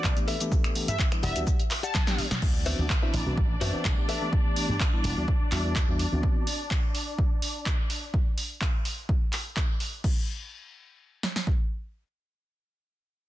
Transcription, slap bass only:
0.04 0.13 C2 medium
0.88 0.96 G2 loud
1.23 1.32 E1 medium
1.36 1.44 D2 medium
2.19 muted slap bass stroke soft
2.31 2.39 B2 medium
2.42 2.73 D2 medium
2.79 2.87 D2 loud
3.14 3.23 A1 medium
3.26 3.34 C2 medium
3.37 3.55 A1 medium
3.61 3.70 F#2 loud
3.74 muted slap bass stroke soft
3.85 3.94 C2 medium
4.69 4.77 G2 medium
5.04 5.13 E1 medium
5.17 5.25 D2 medium
5.41 muted slap bass stroke soft
5.52 5.82 E2 medium
5.89 6.05 E2 medium
6.12 6.20 D2 medium

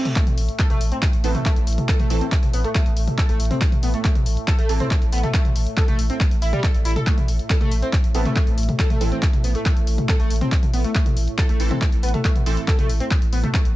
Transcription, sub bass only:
0.27 0.37 A1 medium
0.38 0.48 A1 loud
0.70 0.80 A1 medium
0.81 0.92 A1 medium
1.13 1.23 A1 medium
1.24 1.35 A1 loud
1.56 1.67 A1 medium
1.67 1.78 A1 loud
2.00 2.10 A1 medium
2.10 2.21 A1 loud
2.43 2.53 A1 medium
2.53 2.64 A1 loud
2.86 2.96 A1 medium
2.97 3.07 A1 loud
3.29 3.39 A1 medium
3.40 3.51 A1 loud
3.72 3.82 A1 medium
3.83 3.94 A1 loud
4.15 4.26 A1 medium
4.26 4.37 A1 loud
4.59 4.69 A1 medium
4.69 4.80 A1 loud
5.02 5.12 A1 medium
5.12 5.23 A1 loud
5.45 5.55 A1 medium
5.56 5.66 A1 loud
5.88 5.98 A1 medium
5.99 6.09 A1 loud
6.31 6.41 A1 medium
6.42 6.53 A1 loud
6.74 6.84 A1 medium
6.85 6.96 A1 loud
7.18 7.28 A1 medium
7.28 7.39 A1 loud
7.61 7.71 A1 medium
7.71 7.82 A1 loud
8.04 8.14 A1 medium
8.15 8.25 A1 loud
8.47 8.57 A1 medium
8.58 8.68 A1 loud
8.90 9.00 A1 medium
9.01 9.12 A1 loud
9.33 9.43 A1 medium
9.44 9.55 A1 loud
9.77 9.87 A1 medium
9.87 9.98 A1 loud
10.20 10.30 A1 medium
10.30 10.41 A1 loud
10.63 10.73 A1 medium
10.74 10.84 A1 loud
11.06 11.16 A1 medium
11.17 11.27 A1 medium
11.49 11.59 A1 medium
11.60 11.71 A1 loud
11.92 12.03 A1 medium
12.03 12.14 A1 loud
12.36 12.46 A1 medium
12.46 12.57 A1 loud
12.79 12.89 A1 medium
12.89 13.00 A1 medium
13.22 13.32 A1 medium
13.33 13.43 A1 loud
13.65 13.75 A1 medium

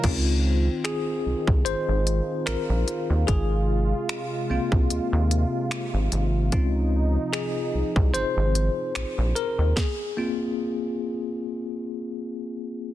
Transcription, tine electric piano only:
0.04 1.21 C4 medium
0.04 1.22 D#4 medium
0.04 1.22 F4 medium
0.84 1.62 G#4 medium
1.65 2.49 C5 loud
2.46 3.24 A#4 medium
3.27 6.07 G#4 medium
4.50 5.05 A#3 medium
4.50 5.05 C4 soft
4.50 5.06 F4 medium
6.52 9.73 C4 medium
6.52 9.73 D#4 soft
6.52 9.73 F4 medium
7.33 8.17 G#4 medium
8.14 9.32 C5 loud
9.35 9.78 A#4 medium
9.76 12.16 G#4 medium
10.17 12.94 A#3 medium
10.17 12.94 C4 medium
10.17 12.94 F4 medium

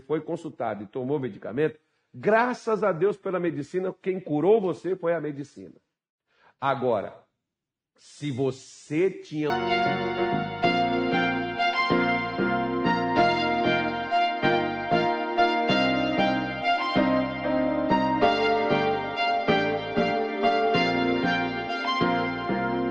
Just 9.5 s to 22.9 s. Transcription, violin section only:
9.69 9.81 F5 medium
10.64 10.75 F5 loud
11.12 11.22 G5 medium
11.58 11.70 F5 medium
11.75 11.86 C6 medium
12.85 12.97 A#5 medium
13.17 13.38 F5 loud
13.65 13.75 G5 medium
14.11 14.23 F5 medium
14.43 14.54 G5 medium
14.91 15.01 F5 medium
15.37 15.49 F5 medium
15.69 15.81 F5 loud
16.17 16.28 G5 medium
16.64 16.75 F5 medium
16.81 16.91 C6 medium
17.90 18.02 A#5 medium
18.22 18.43 F5 loud
18.70 18.80 G5 medium
19.16 19.28 F5 medium
19.48 19.60 G5 medium
19.96 20.07 F5 medium
20.43 20.54 F5 medium
20.74 20.86 F5 loud
21.23 21.33 G5 medium
21.69 21.81 F5 medium
21.86 21.96 C6 medium

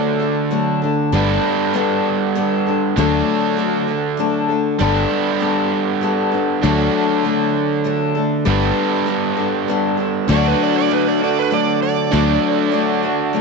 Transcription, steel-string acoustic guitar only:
0.00 0.20 F#3 medium
0.00 0.20 A3 medium
0.00 0.19 D4 medium
0.00 0.18 A4 medium
0.19 0.50 A3 soft
0.19 0.51 D4 soft
0.19 0.51 A4 medium
0.51 0.82 F#3 medium
0.51 0.82 A3 medium
0.51 0.82 D4 medium
0.51 0.81 A4 medium
0.82 1.13 A3 soft
0.82 1.13 D4 medium
0.82 1.13 A4 soft
1.12 1.72 G3 loud
1.12 1.74 B3 medium
1.12 1.75 D4 loud
1.12 1.76 A4 loud
1.74 2.34 G3 medium
1.74 2.35 B3 medium
1.74 2.36 D4 medium
1.74 2.37 A4 medium
2.35 2.66 G3 medium
2.35 2.66 B3 medium
2.35 2.67 D4 medium
2.35 2.65 A4 medium
2.67 2.98 B3 soft
2.67 2.97 D4 soft
2.67 2.97 A4 medium
2.97 3.58 D3 medium
2.97 3.55 F#3 loud
2.97 3.58 A3 loud
2.97 3.59 D4 loud
2.97 3.60 A4 loud
3.57 3.88 F#3 medium
3.57 3.89 A3 medium
3.57 3.88 D4 medium
3.57 3.86 A4 medium
3.87 4.18 A3 soft
3.87 4.19 D4 medium
3.87 4.19 A4 medium
4.17 4.49 F#3 medium
4.17 4.50 A3 medium
4.17 4.49 D4 medium
4.17 4.47 A4 medium
4.48 4.80 A3 soft
4.48 4.79 D4 medium
4.48 4.80 A4 medium
4.79 5.39 G3 loud
4.79 5.40 B3 loud
4.79 5.41 D4 loud
4.79 5.42 A4 loud
5.40 6.00 G3 medium
5.40 6.01 B3 medium
5.40 6.03 D4 medium
5.40 6.04 A4 medium
6.01 6.32 G3 medium
6.01 6.33 B3 medium
6.01 6.32 D4 medium
6.01 6.30 A4 medium
6.32 6.63 B3 soft
6.32 6.63 D4 soft
6.32 6.63 A4 medium
6.63 7.24 D3 medium
6.63 7.23 F#3 medium
6.63 7.25 A3 loud
6.63 7.26 D4 loud
6.63 7.27 A4 loud
7.24 7.83 F#3 medium
7.24 7.84 A3 medium
7.24 7.85 D4 medium
7.24 7.86 A4 medium
7.84 8.15 F#3 medium
7.84 8.16 A3 medium
7.84 8.16 D4 medium
7.84 8.14 A4 medium
8.15 8.46 A3 soft
8.15 8.45 D4 soft
8.15 8.46 A4 medium
8.45 9.05 G3 medium
8.45 9.06 B3 medium
8.45 9.08 D4 medium
8.45 9.08 A4 loud
9.06 9.37 G3 medium
9.06 9.38 B3 medium
9.06 9.37 D4 medium
9.06 9.35 A4 medium
9.37 9.68 B3 soft
9.37 9.68 D4 soft
9.37 9.68 A4 medium
9.68 9.99 G3 medium
9.68 9.99 B3 medium
9.68 9.98 D4 medium
9.68 9.96 A4 medium
9.97 10.29 B3 soft
9.97 10.28 D4 soft
9.97 10.28 A4 medium
10.28 12.11 D3 medium
10.28 10.89 F#3 loud
10.28 10.90 A3 loud
10.28 10.91 D4 loud
10.28 10.91 F#4 loud
10.89 11.20 F#3 medium
10.89 11.21 A3 medium
10.89 11.20 D4 medium
10.89 11.19 F#4 medium
11.20 11.50 A3 soft
11.20 11.51 D4 medium
11.20 11.51 F#4 medium
11.50 12.12 F#3 medium
11.50 12.12 A3 medium
11.50 12.13 D4 medium
11.50 12.13 F#4 medium
12.11 12.73 D3 medium
12.11 12.71 F#3 medium
12.11 12.72 A3 medium
12.11 12.72 D4 loud
12.11 12.73 F#4 loud
12.72 13.03 F#3 medium
12.72 13.04 A3 medium
12.72 13.03 D4 medium
12.72 13.02 F#4 medium
13.03 13.33 A3 soft
13.03 13.34 D4 soft
13.03 13.34 F#4 medium
13.33 13.40 F#3 medium
13.33 13.40 A3 medium
13.33 13.40 D4 medium
13.33 13.40 F#4 medium

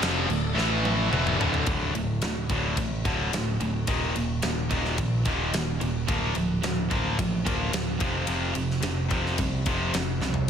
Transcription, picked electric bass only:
0.02 0.27 F1 medium
0.29 0.55 D1 medium
0.56 1.08 A1 loud
1.11 1.37 E1 medium
1.39 1.65 D1 medium
1.67 1.93 D1 loud
1.94 2.21 D1 medium
2.22 2.49 D1 medium
2.49 2.76 D1 medium
2.77 3.04 A1 medium
3.05 3.32 D1 medium
3.33 3.59 D1 medium
3.61 3.87 D1 medium
3.88 4.14 D#1 loud
4.16 4.42 D#1 medium
4.42 4.69 D#1 medium
4.71 4.97 D#1 medium
4.98 5.25 A#1 medium
5.26 5.52 D#1 medium
5.53 5.79 D#1 medium
5.81 6.07 D#1 medium
6.08 6.35 D1 medium
6.35 6.62 D1 medium
6.63 6.90 D1 medium
6.91 7.18 D1 medium
7.18 7.45 A1 medium
7.47 7.72 D1 medium
7.72 7.99 D1 medium
8.00 8.27 F1 medium
8.28 8.55 F1 loud
8.56 8.82 F1 medium
8.82 9.10 F1 medium
9.11 9.38 F1 medium
9.39 9.65 C2 medium
9.66 9.93 F1 medium
9.93 10.20 F1 medium
10.21 10.48 C2 medium

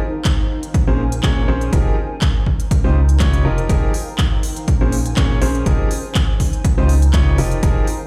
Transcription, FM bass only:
0.88 1.21 A#1 medium
1.24 1.46 A#1 medium
1.48 1.70 A#1 loud
1.73 1.92 F1 medium
2.84 3.18 C#2 medium
3.20 3.43 C#2 medium
3.45 3.67 F1 medium
3.69 3.88 F1 medium
4.81 5.15 A#1 medium
5.17 5.39 A#1 medium
5.42 5.64 A#1 medium
5.66 5.85 F1 loud
6.78 7.11 C#2 medium
7.14 7.36 C#2 medium
7.38 7.61 F1 medium
7.63 7.82 F1 loud

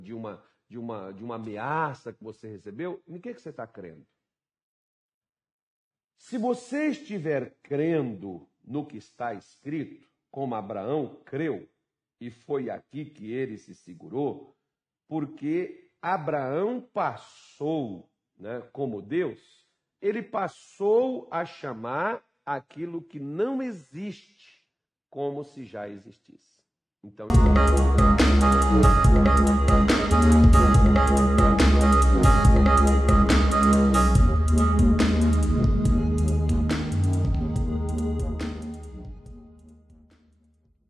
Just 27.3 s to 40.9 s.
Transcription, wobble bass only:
27.35 28.18 C#2 medium
28.19 28.63 C#2 loud
28.63 28.82 C2 loud
29.05 29.88 C#2 loud
30.11 30.52 D#2 loud
30.53 30.73 C#2 loud
30.75 31.58 C#2 loud
31.60 32.22 C#2 loud
32.45 33.29 C#2 loud
33.30 33.89 C#2 loud
33.89 34.14 C2 loud
34.15 34.99 D#2 loud
35.00 35.62 D#2 loud
35.85 36.69 D#2 medium
36.92 37.33 F#2 medium
37.34 37.54 D#2 loud
37.56 38.39 D#2 loud
38.41 39.03 D#2 loud
39.26 40.09 D#2 medium
40.11 40.73 D#2 medium
40.75 40.90 C#2 loud

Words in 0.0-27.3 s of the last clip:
de uma, de uma, de uma ameaça que você recebeu, em que, que você está crendo? Se você estiver crendo no que está escrito, como Abraão creu, e foi aqui que ele se segurou, porque Abraão passou, né, como Deus, ele passou a chamar aquilo que não existe como se já existisse. Então